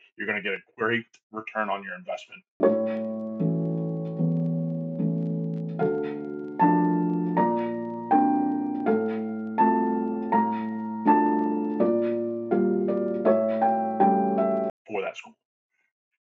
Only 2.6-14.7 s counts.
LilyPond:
<<
  \new Staff \with { instrumentName = "Felt piano" } { \time 4/4 \key d \minor \tempo 4 = 80 << { cis''4. r2 r8 | f''4 a''4 bes''4 g''4 | f''4 a''4 bes''4 a''4 | d''4 f''8 d''8 e''8 g''8 g''8 e''8 | } \\ { e'2 r2 | a'2 d''2 | a'2 f''2 | f'2 cis''2 | } >> }
  \new Staff \with { instrumentName = "Felt piano" } { \time 4/4 \key d \minor a,4 <e a cis'>4 e,4 <e a cis'>4 | d,4 <f a d'>4 bes,4 <bes c' d'>4 | a,4 <a c' f'>4 a,4 <a d' f'>4 | bes,4 <g bes f'>4 a,4 <g a cis'>4 | }
>>